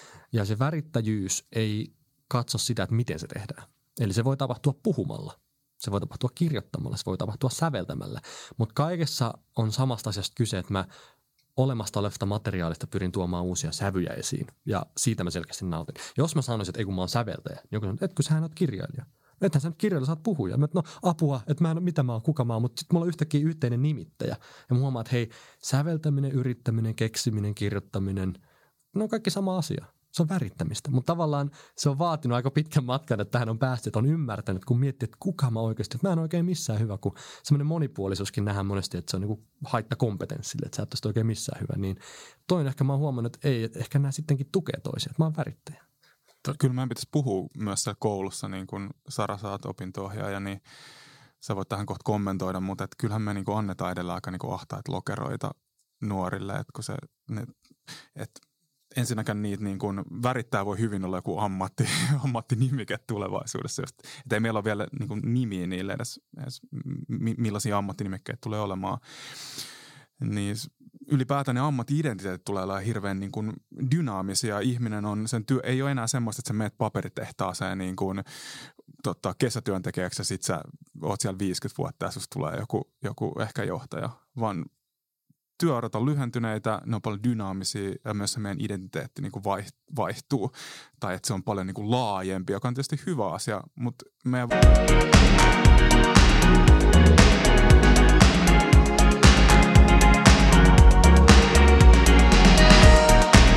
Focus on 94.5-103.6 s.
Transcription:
Already playing: string machine F#3 A#3 F#4 A#4, clean electric guitar A#3 D#4 F#4 D#5
94.50 closed hi-hat
94.62 analog synth bass D#1, string machine D#3 A#3 A#4, kick, closed hi-hat
94.75 closed hi-hat
94.88 analog synth bass D#1, clean electric guitar A#3 D#4 F#4 A#4, closed hi-hat
95.01 closed hi-hat
95.14 analog synth bass D#1, kick, snare, clap, closed hi-hat
95.27 closed hi-hat
95.39 analog synth bass D#1, clean electric guitar A#3 D#4 F#4 A#4, clap, closed hi-hat
95.52 closed hi-hat
95.65 analog synth bass D#1, kick, closed hi-hat
95.77 clean electric guitar A#3 D#4 F#4 A#4, closed hi-hat
95.90 analog synth bass D#1, clean electric guitar A#3 D#4 F#4 A#4, closed hi-hat
96.04 closed hi-hat
96.16 analog synth bass D#1, kick, snare, clap, closed hi-hat
96.29 closed hi-hat
96.42 analog synth bass D#1, clean electric guitar B3 D#4 F#4 G#4, closed hi-hat, high conga
96.55 closed hi-hat
96.68 analog synth bass G#1, string machine G#3 B3 G#4, kick, closed hi-hat
96.80 closed hi-hat
96.93 analog synth bass D#2, clean electric guitar B3 D#4 F#4 G#4, closed hi-hat, high conga
97.06 closed hi-hat
97.19 analog synth bass D#1, kick, snare, clap, closed hi-hat
97.32 closed hi-hat
97.44 analog synth bass D#1, clean electric guitar B3 D#4 F#4 G#4, closed hi-hat
97.58 closed hi-hat
97.70 analog synth bass G#1, kick, closed hi-hat
97.83 clean electric guitar B3 D#4 F#4 G#4, snare, closed hi-hat
97.96 analog synth bass G#1, clean electric guitar B3 D#4 F#4 G#4, closed hi-hat
98.09 closed hi-hat
98.22 analog synth bass G#1, kick, snare, clap, closed hi-hat
98.35 closed hi-hat, high conga
98.47 analog synth bass G#1, clean electric guitar G#3 C#4 F4 G#4, closed hi-hat
98.60 closed hi-hat
98.73 analog synth bass G#1, string machine C#3 F3 F4, kick, closed hi-hat
98.86 closed hi-hat
98.98 analog synth bass G#1, clean electric guitar G#3 C#4 F4 G#4, closed hi-hat
99.11 closed hi-hat
99.24 analog synth bass G#1, kick, snare, clap, closed hi-hat
99.37 closed hi-hat
99.49 analog synth bass G#1, clean electric guitar G#3 C#4 F4 G#4, clap, closed hi-hat
99.63 closed hi-hat
99.75 analog synth bass G#1, kick, closed hi-hat
99.88 clean electric guitar G#3 C#4 F4 G#4, closed hi-hat
100.01 analog synth bass G#1, clean electric guitar G#3 C#4 F4 G#4, closed hi-hat
100.14 closed hi-hat
100.27 analog synth bass G#1, kick, snare, clap, closed hi-hat
100.40 closed hi-hat
100.52 analog synth bass G#1, clean electric guitar A#3 C#4 F#4 A#4, closed hi-hat, high conga
100.65 closed hi-hat
100.78 analog synth bass F#1, string machine F#3 A#3 F#4 A#4, kick, closed hi-hat
100.91 closed hi-hat
101.03 analog synth bass C#2, clean electric guitar A#3 C#4 F#4 A#4, closed hi-hat, high conga
101.17 closed hi-hat
101.29 analog synth bass C#2, kick, snare, clap, closed hi-hat
101.42 closed hi-hat
101.55 analog synth bass C#2, clean electric guitar A#3 C#4 F#4 A#4, closed hi-hat
101.68 closed hi-hat
101.81 analog synth bass A#1, kick, closed hi-hat, reverse cymbal
101.93 clean electric guitar A#3 C#4 F#4 A#4, snare, closed hi-hat
102.06 analog synth bass A#1, clean electric guitar A#3 C#4 F#4 G#4, closed hi-hat
102.19 closed hi-hat
102.32 analog synth bass F#1, snare, closed hi-hat
102.45 snare, closed hi-hat, high conga
102.57 analog synth bass F#1, clean electric guitar A#3 D#4 F#4 D#5, closed hi-hat
102.70 snare, closed hi-hat
102.82 analog synth bass D#1, string machine D#3 F#3 A#3 F#4 A#4, grand piano A#4 D#5, kick, closed hi-hat, crash
102.96 closed hi-hat
103.08 analog synth bass D#1, clean electric guitar A#3 D#4 F#4 A#4, closed hi-hat
103.22 closed hi-hat
103.34 analog synth bass D#1, kick, snare, clap, closed hi-hat
103.47 closed hi-hat

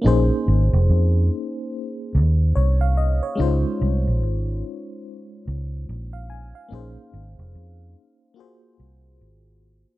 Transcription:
0.02 fm electric piano A#3 C#4 D#4
0.06 fingered electric bass A#1, fm electric piano G#4 C5
0.48 fingered electric bass G#1
0.73 fingered electric bass F1
0.90 fingered electric bass F2
2.15 fingered electric bass D#2
2.55 fingered electric bass C2, fm electric piano C#5
2.81 fm electric piano F5
2.97 fm electric piano D#5
3.23 fm electric piano C#5
3.35 fm electric piano G#3 C#4 D#4
3.40 fingered electric bass C#2, fm electric piano F4 C5
3.81 fingered electric bass C2
4.07 fingered electric bass A#1
4.23 fingered electric bass G#1
5.48 fingered electric bass C#2
5.89 fingered electric bass A#1
6.13 fm electric piano F5
6.30 fm electric piano G#5
6.55 fm electric piano F5
6.69 fingered electric bass A#1, fm electric piano A#3 C#4 D#4
6.73 fm electric piano G#4 C5
7.14 fingered electric bass G#1
7.39 fingered electric bass F1
7.55 fingered electric bass F2
8.34 fm electric piano A#3 F4 F#4
8.39 fm electric piano G#4 C5
8.79 fingered electric bass C2
9.21 fingered electric bass G#1

